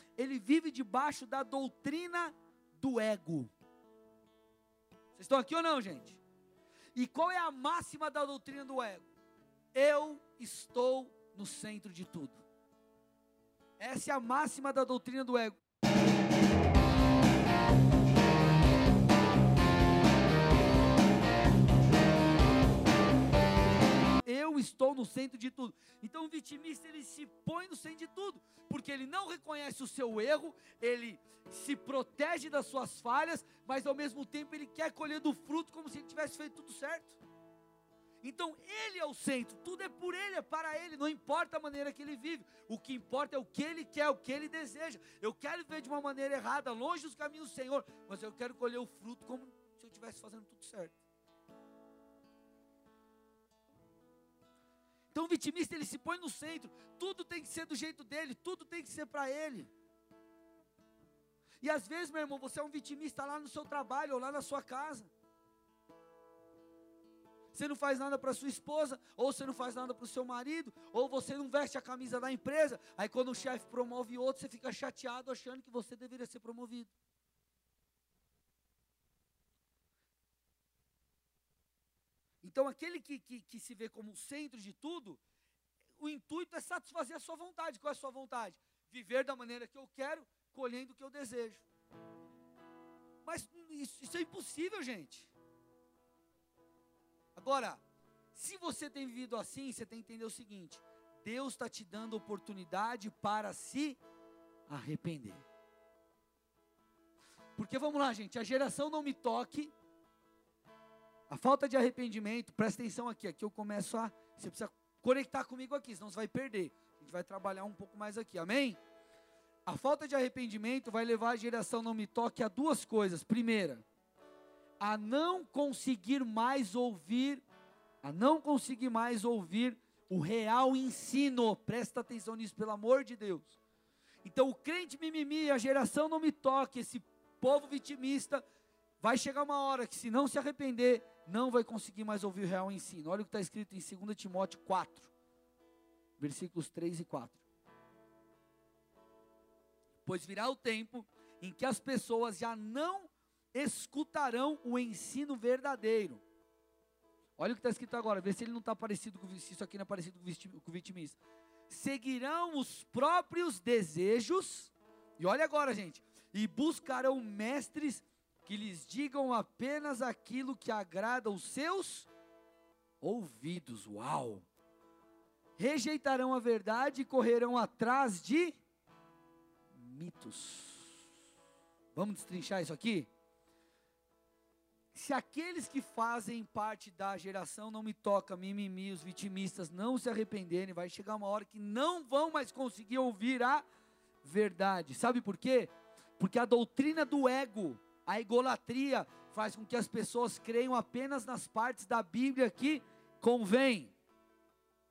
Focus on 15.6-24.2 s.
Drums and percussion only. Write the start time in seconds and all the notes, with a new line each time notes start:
15.83 snare
15.95 snare
16.06 snare
16.30 snare
16.41 snare
16.52 mid tom
16.63 mid tom
16.75 kick, open hi-hat
16.98 kick, open hi-hat
17.22 snare, open hi-hat
17.46 open hi-hat
17.69 kick, open hi-hat
17.92 kick, open hi-hat
18.05 snare
18.15 snare, open hi-hat
18.29 snare
18.39 open hi-hat
18.62 kick, open hi-hat
18.86 kick, open hi-hat
19.09 snare, open hi-hat
19.33 open hi-hat
19.56 kick, open hi-hat
19.79 kick, open hi-hat
20.03 snare, open hi-hat
20.27 open hi-hat
20.50 kick, open hi-hat
20.74 kick, open hi-hat
20.97 snare, open hi-hat
21.21 open hi-hat
21.44 kick, open hi-hat
21.68 kick, open hi-hat
21.80 snare
21.92 snare, open hi-hat
22.05 snare
22.15 open hi-hat
22.39 kick, open hi-hat
22.62 kick, open hi-hat
22.86 snare, open hi-hat
23.10 open hi-hat
23.33 kick, open hi-hat
23.57 kick, open hi-hat
23.69 snare
23.81 snare, open hi-hat
24.04 open hi-hat